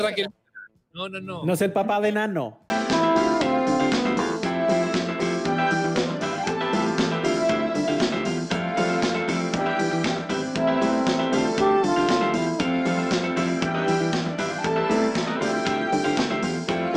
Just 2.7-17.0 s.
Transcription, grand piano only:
2.70 3.15 A3 medium
2.70 3.17 B3 medium
2.70 3.15 C4 medium
2.70 3.18 E4 medium
2.70 3.16 G4 loud
3.15 4.06 F3 medium
3.15 4.06 A3 medium
3.15 4.06 C4 medium
3.15 4.06 F4 medium
3.15 4.07 G4 medium
4.43 4.66 F3 medium
4.43 4.66 A3 medium
4.43 4.66 C4 medium
4.43 4.66 E4 medium
4.43 4.66 G4 medium
4.68 5.14 F3 medium
4.68 5.14 A3 medium
4.68 5.14 C4 medium
4.68 5.15 E4 medium
4.68 5.15 G4 medium
5.19 5.45 F3 medium
5.19 5.45 A3 medium
5.19 5.45 C4 medium
5.19 5.45 E4 medium
5.19 5.44 G4 medium
5.44 6.36 E3 medium
5.44 6.36 G3 medium
5.44 6.36 B3 medium
5.44 6.36 D4 medium
5.44 6.36 G4 medium
6.46 6.69 E3 medium
6.46 6.70 A3 medium
6.46 6.70 B3 medium
6.46 6.70 C4 medium
6.46 6.70 G4 medium
6.72 7.18 E3 medium
6.72 7.18 A3 medium
6.72 7.18 B3 medium
6.72 7.18 C4 medium
6.72 6.79 F4 medium
6.80 7.22 G4 loud
7.23 8.14 F3 loud
7.23 8.15 G3 medium
7.23 8.15 A3 medium
7.23 8.15 C4 medium
7.23 8.15 E4 loud
8.51 8.74 F3 medium
8.51 8.74 G3 medium
8.51 8.74 A3 medium
8.51 8.74 C4 medium
8.51 8.75 E4 medium
8.76 9.22 F3 medium
8.76 9.22 G3 medium
8.76 9.22 A3 medium
8.76 9.23 C4 medium
8.76 9.23 F4 loud
9.27 9.53 F3 medium
9.27 9.52 G3 medium
9.27 9.53 A3 medium
9.27 9.54 C4 medium
9.27 9.54 E4 medium
9.53 10.44 E3 medium
9.53 10.44 G3 medium
9.53 10.44 B3 medium
9.53 10.45 D4 medium
9.53 9.60 D#4 medium
9.60 10.48 E4 loud
10.55 10.78 C3 medium
10.55 10.79 G3 medium
10.55 10.79 A3 medium
10.55 10.79 B3 medium
10.55 10.79 E4 medium
10.80 10.87 B2 medium
10.80 11.27 G3 medium
10.80 11.27 A3 medium
10.80 11.27 E4 medium
10.80 11.27 B4 medium
10.86 11.29 C3 medium
11.31 11.38 E3 medium
11.31 12.23 G3 medium
11.31 12.23 A3 medium
11.31 12.23 C4 medium
11.31 12.23 E5 loud
11.37 12.26 F3 medium
12.59 12.83 F3 medium
12.59 12.83 G3 medium
12.59 12.83 A3 medium
12.59 12.83 C4 medium
12.59 12.83 E4 medium
12.84 13.30 F3 medium
12.84 13.31 G3 medium
12.84 13.31 A3 medium
12.84 13.31 C4 medium
12.84 13.31 F4 medium
13.36 13.62 F3 medium
13.36 13.60 G3 medium
13.36 13.62 A3 medium
13.36 13.63 C4 medium
13.36 13.61 E4 loud
13.61 14.53 E3 medium
13.61 14.53 G3 medium
13.61 14.53 B3 medium
13.61 14.53 D4 medium
13.61 14.53 E4 medium
14.63 14.86 C3 medium
14.63 14.87 G3 medium
14.63 14.87 A3 medium
14.63 14.87 B3 medium
14.63 14.87 E4 medium
14.89 15.35 C3 loud
14.89 15.35 G3 medium
14.89 15.35 A3 medium
14.89 15.35 B3 medium
14.89 15.36 E4 loud
15.40 16.31 F3 medium
15.40 16.31 G3 medium
15.40 16.32 A3 medium
15.40 16.32 C4 medium
15.40 15.47 D4 medium
15.47 16.35 E4 loud
16.67 16.91 F3 medium
16.67 16.91 G3 medium
16.67 16.91 A3 medium
16.67 16.91 C4 medium
16.67 16.91 E4 medium
16.93 16.96 F3 medium
16.93 16.96 G3 medium

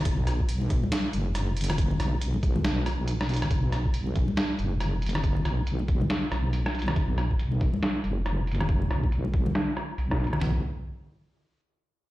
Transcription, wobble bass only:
0.06 0.90 B1 medium
1.13 1.98 F#1 loud
2.00 2.63 B1 loud
2.64 3.49 B1 loud
3.51 4.36 B1 loud
4.59 5.44 F#1 loud
5.45 6.08 B1 loud
6.32 6.95 B1 loud
6.96 7.81 B1 loud
8.04 8.89 F#1 loud
8.90 9.54 B1 loud
9.98 10.40 B1 medium
10.41 10.61 B1 medium

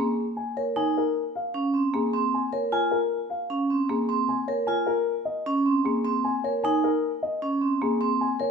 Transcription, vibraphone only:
0.57 0.82 A#4 soft
0.76 1.01 D#4 medium
1.54 1.80 C#4 medium
1.74 1.99 C4 soft
2.13 2.39 C4 medium
2.53 2.78 A#4 medium
2.72 2.98 F4 medium
3.50 3.76 C#4 medium
3.70 3.96 C4 soft
4.09 4.35 C4 medium
4.48 4.74 A#4 medium
4.68 4.93 F4 medium
5.46 5.72 C#4 medium
5.66 5.91 C4 soft
6.05 6.31 C4 medium
6.45 6.70 A#4 soft
6.65 6.90 D#4 medium
7.42 7.68 C#4 medium
7.61 7.87 C4 soft
8.01 8.27 C4 medium
8.40 8.50 A#4 medium

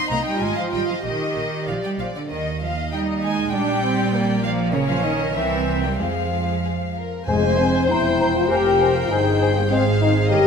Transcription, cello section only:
0.11 0.17 A#3 medium
0.27 0.42 G3 medium
0.42 0.57 G#3 medium
0.58 0.73 F3 medium
0.73 0.80 G3 medium
0.90 0.96 F3 medium
1.05 1.66 D#3 medium
1.68 1.84 F3 medium
1.85 2.00 G3 medium
2.00 2.15 F3 medium
2.16 2.31 D3 medium
2.30 2.61 D#3 medium
2.61 2.69 F3 medium
2.93 3.23 G3 medium
3.24 3.55 G#3 medium
3.55 4.44 G3 medium
4.44 4.74 F3 medium
4.74 4.89 C#3 medium
4.90 5.05 F3 medium
5.04 5.35 D#3 medium
5.36 5.82 E3 medium
5.84 6.00 G3 medium
5.99 6.96 F3 medium
7.28 7.86 F2 medium
7.90 8.49 E2 medium
8.51 9.11 F2 medium
9.11 9.70 G2 medium
9.71 10.30 G#2 medium
10.31 10.46 G2 medium

